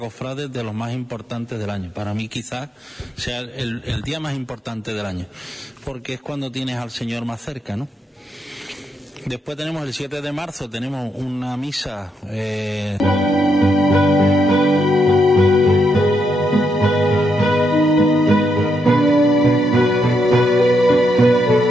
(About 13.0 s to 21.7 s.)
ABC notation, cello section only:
X:1
M:5/4
L:1/8
Q:1/4=103
K:Bm
V:1 name="Cello section" clef=bass
G,, z G,, G,, G,, G,, z G,, G,, G,, | ^G,, z G,, G,, G,, G,, z G,, G,, G,, | B,, z B,, B,, B,, B,, z B,, B,, B,, |]